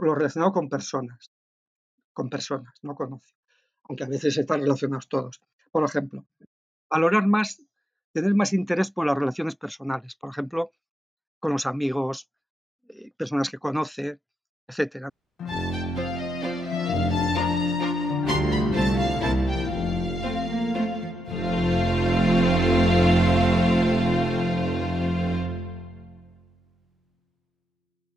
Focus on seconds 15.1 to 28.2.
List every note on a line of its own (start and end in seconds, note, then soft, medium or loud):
15.39 16.70 F3 soft
15.39 16.89 C4 soft
15.39 16.79 F4 soft
15.45 16.89 C5 soft
15.45 15.71 A5 medium
15.49 15.89 F1 soft
15.49 15.89 F2 soft
15.49 18.23 F3 soft
15.49 16.85 C4 soft
15.73 15.81 G5 medium
15.97 16.05 F3 soft
15.97 16.05 C4 soft
15.97 16.05 F4 soft
15.97 16.05 C5 soft
15.97 16.19 F5 medium
16.19 16.43 D#5 medium
16.42 16.51 F3 soft
16.42 16.51 C4 soft
16.42 16.50 F4 soft
16.42 16.51 C5 soft
16.42 16.65 D5 medium
16.65 16.88 E5 medium
16.71 19.15 F3 medium
16.76 18.13 D4 soft
16.80 18.17 F4 soft
16.85 18.27 A#4 soft
16.89 17.28 F1 medium
16.89 17.28 F2 medium
16.89 18.25 D4 medium
16.89 17.12 F5 medium
17.13 17.35 A5 medium
17.35 17.44 F3 medium
17.35 17.44 D4 medium
17.35 17.43 F4 soft
17.35 17.43 A#4 soft
17.35 18.05 A#5 medium
17.80 17.90 F3 medium
17.80 17.90 D4 medium
17.80 17.89 F4 medium
17.80 17.88 A#4 medium
18.10 18.67 D3 medium
18.14 18.69 D4 soft
18.19 18.64 F4 soft
18.23 18.34 F4 medium
18.23 18.74 G4 soft
18.23 18.34 G4 medium
18.27 18.66 D2 medium
18.27 18.67 D2 medium
18.27 18.36 G3 medium
18.27 18.74 G3 medium
18.27 18.36 D4 medium
18.27 19.21 F4 medium
18.27 18.37 C6 loud
18.52 18.60 B5 medium
18.56 19.03 C3 medium
18.61 19.17 A3 soft
18.65 19.19 F4 soft
18.70 18.82 F4 soft
18.70 19.22 A4 soft
18.70 18.81 C5 soft
18.74 19.14 C2 medium
18.74 19.22 A3 medium
18.74 18.83 A3 medium
18.74 18.83 C4 medium
18.74 18.98 A5 medium
18.98 19.22 F5 medium
19.04 19.65 C3 soft
19.09 19.57 C4 soft
19.13 19.70 E4 soft
19.18 19.29 E4 medium
19.18 19.72 A#4 soft
19.18 19.29 C5 soft
19.22 19.63 C2 medium
19.22 19.64 C2 medium
19.22 19.72 A#3 medium
19.22 19.30 A#3 soft
19.22 19.30 C4 soft
19.22 19.72 E4 medium
19.22 19.30 A5 medium
19.47 19.72 G5 medium
19.54 21.30 F3 soft
19.59 21.37 C4 soft
19.63 21.44 F4 soft
19.68 21.51 A4 soft
19.72 20.15 F1 medium
19.72 20.15 F1 soft
19.72 20.15 F2 medium
19.72 21.01 A3 soft
19.72 21.01 F4 soft
19.72 21.01 F5 medium
20.23 20.33 A3 soft
20.23 20.48 C4 medium
20.23 20.33 C4 soft
20.23 20.31 F4 soft
20.23 20.31 C5 soft
20.49 20.75 A#3 soft
20.75 20.83 A3 medium
20.75 20.85 A3 soft
20.75 20.85 C4 soft
20.75 20.83 F4 soft
20.75 20.83 C5 soft
21.03 21.11 F3 soft
21.30 25.34 F1 medium
21.30 25.35 F1 medium
21.30 25.34 F2 medium
21.30 25.97 F3 medium
21.30 25.34 A3 medium
21.30 25.34 C4 medium
21.30 25.34 F4 medium
21.30 25.34 C5 medium
21.30 25.34 F5 medium
21.38 26.04 C4 medium
21.45 26.11 F4 medium
21.52 26.15 A4 medium
21.59 26.19 F5 medium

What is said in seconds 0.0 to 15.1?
lo, relacionado con personas. Con personas, no con. Aunque a veces están relacionados todos. Por ejemplo, valorar más tener más interés por las relaciones personales, por ejemplo, con los amigos, eh, personas que conoce, etcétera,